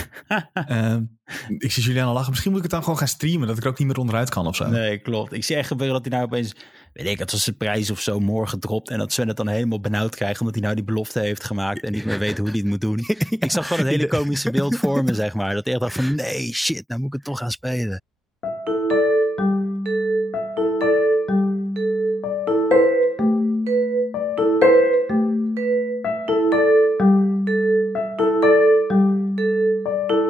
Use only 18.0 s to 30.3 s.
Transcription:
18.43 E5
18.67 E4 A4
18.90 A4 D5
19.38 G3 G4
19.86 A4
20.34 E5
20.57 E4 A4
20.81 A4 D5
21.29 G3 G4
21.76 A4
22.24 D5
22.47 E4 A4
22.71 B4 C5
23.19 A3 G4
23.67 B4
24.14 D5
24.38 E4 A4
24.62 B4 C5
25.09 A3 G4
25.57 B4
26.04 E5
26.28 E4 A4
26.52 A4 D5
27.00 G3 G4
27.47 A4
27.95 E5
28.19 E4 A4
28.42 A4 D5
28.90 G3 G4
29.38 A4
29.86 D5
30.09 E4 A4

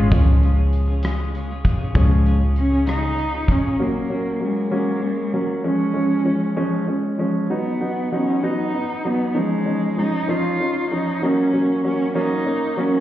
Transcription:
Already playing: C#4 F4 G#4
0.11 C#2 C#3 F3 G#3 C#4 F4 G#4, kick, closed hi-hat
0.42 G#3 C#4 F4 G#4, closed hi-hat
0.57 C#4 F4 G#4
0.73 closed hi-hat
0.88 C#4 F4 G#4
1.03 C#3 G#3 C#4 F4 G#4, cross-stick, closed hi-hat
1.34 G#3 C#4 F4 G#4, closed hi-hat
1.49 C#4 F4 G#4
1.65 kick, closed hi-hat
1.79 C#4 F4 G#4
1.94 C#2 C#3 F3 G#3 C#4 F4 G#4, kick, closed hi-hat
2.25 G#3 C#4 F4 G#4, closed hi-hat
2.40 C#4 F4 G#4
2.56 C#4, closed hi-hat
2.70 C#4 F4 G#4
2.86 C#3 G#3 C#4 D#4 F4 G#4, cross-stick, closed hi-hat
3.17 G#3 C#4 F4 G#4, closed hi-hat
3.32 C#4 F4 G#4
3.48 C#4, kick, closed hi-hat
3.63 C#4 F4 G#4
3.79 F#3 A#3 C#4
4.09 F#3 A#3 C#4
4.40 F#3 G#3 A#3 C#4
4.71 F#3 A#3 C#4
5.02 A#3 C#4
5.33 F#3 A#3 C#4
5.64 F3 G#3 C#4
5.94 F3 G#3 C#4
6.25 F3 G#3 C#4
6.56 F3 G#3 C#4
6.87 G#3 C#4
7.18 F3 G#3 C#4
7.50 F#3 B3 D#4
7.80 F#3 B3 D#4
8.12 F#3 B3 C#4 D#4
8.43 F#3 B3 D#4
8.74 B3 D#4
9.05 F#3 B3 D#4
9.35 F3 G#3 C#4 D#4
9.66 F3 C#4 D#4
9.97 F3 C#4 D#4
10.28 F3 C#4 D#4 F4
10.60 C#4 D#4
10.91 F3 C#4 D#4
11.22 F#3 A#3 C#4
11.53 F#3 A#3 C#4
11.84 F#3 A#3 C#4
12.15 F#3 A#3 C#4 D#4
12.46 A#3 C#4
12.77 F#3 A#3 C#4

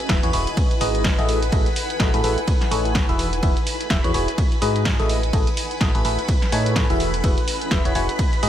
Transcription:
Already playing: B4 D#5 F#5 G#5 B5
0.09 E1 E3 E4 F#4 G#4 B4 E5, kick, snare, ride
0.23 E2 E3 E4 F#4 G#4 B4 C#5, closed hi-hat
0.33 E1 E4 F#4 G#4 B4 C#5, open hi-hat
0.47 closed hi-hat
0.57 kick, ride
0.71 closed hi-hat
0.81 G#1 G#3 D#4 F#4 G#4 B4 D#5, open hi-hat
0.95 closed hi-hat
1.04 kick, snare, ride
1.18 A1 A3 E4 F#4 G#4 A4 D#5, closed hi-hat
1.29 open hi-hat
1.42 closed hi-hat
1.52 A1 A3 E4 F#4 G#4 A4 D#5, kick, ride
1.66 closed hi-hat
1.76 open hi-hat
1.90 closed hi-hat
2.00 A1 A3 E4 F#4 G#4 A4 D#5, kick, snare, ride
2.14 A2 A3 E4 F#4 G#4 A4 B4, closed hi-hat
2.24 A1 A3 E4 F#4 G#4 A4 B4, open hi-hat
2.38 closed hi-hat
2.48 kick, ride
2.61 snare, closed hi-hat
2.71 A1 A3 D#4 G#4 A4 B4 C#5, open hi-hat
2.85 closed hi-hat
2.95 kick, snare, ride
3.09 E1 E3 E4 F#4 G#4 B4 E5, closed hi-hat
3.19 open hi-hat
3.33 closed hi-hat
3.43 E1 E3 E4 F#4 G#4 B4 E5, kick, ride
3.54 F#5, closed hi-hat
3.67 open hi-hat
3.81 closed hi-hat
3.90 E1 E3 E4 F#4 G#4 B4 E5, kick, snare, ride
4.04 E2 E3 E4 F#4 G#4 B4 C#5, closed hi-hat
4.14 E1 E4 F#4 G#4 B4 C#5, open hi-hat
4.28 closed hi-hat
4.38 B4 B5, kick, ride
4.52 closed hi-hat
4.62 G#2 G#3 D#4 F#4 G#4 B4 D#5, open hi-hat
4.76 closed hi-hat
4.85 kick, snare, ride
4.99 A1 A3 E4 F#4 G#4 A4 D#5, closed hi-hat
5.09 open hi-hat
5.23 closed hi-hat
5.33 A1 A3 E4 F#4 G#4 A4 D#5, kick, ride
5.47 closed hi-hat
5.57 open hi-hat
5.71 closed hi-hat
5.81 A1 A3 E4 F#4 G#4 A4 D#5, kick, snare, ride
5.95 A1 A3 E4 F#4 G#4 A4 B4, closed hi-hat
6.05 A1 A3 E4 F#4 G#4 A4 B4, open hi-hat
6.19 closed hi-hat
6.28 kick, ride
6.42 snare, closed hi-hat
6.52 A2 A3 D#4 G#4 A4 B4 C#5, open hi-hat
6.62 D#5
6.66 closed hi-hat
6.76 kick, snare, ride
6.90 E1 E3 E4 F#4 G#4 B4 E5, closed hi-hat
7.00 open hi-hat
7.14 closed hi-hat
7.24 E1 E3 E4 F#4 G#4 B4 E5, kick, ride
7.38 closed hi-hat
7.48 open hi-hat
7.54 F#5
7.61 closed hi-hat
7.71 E1 E3 E4 F#4 G#4 B4 E5, kick, snare, ride
7.85 E1 E3 E4 F#4 G#4 B4 C#5, closed hi-hat
7.95 E1 E4 F#4 G#4 B4 C#5, open hi-hat
8.09 closed hi-hat
8.19 kick, ride
8.33 closed hi-hat
8.43 G#2 G#3 D#4 F#4 G#4 B4 D#5, open hi-hat

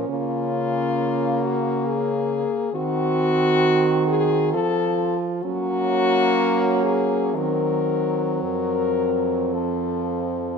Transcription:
Already playing: C#4
0.08 C#3 A#3 F4
1.42 F#4
1.86 G#4
2.73 D#3 C4 F#4
4.07 G#4
4.53 F3 F4 A4
5.42 F#3 A#3 C#4 F#4
6.83 G#4
7.35 D#3 F#3 C4 A#4
8.42 F2 A#4
9.52 F3 A4

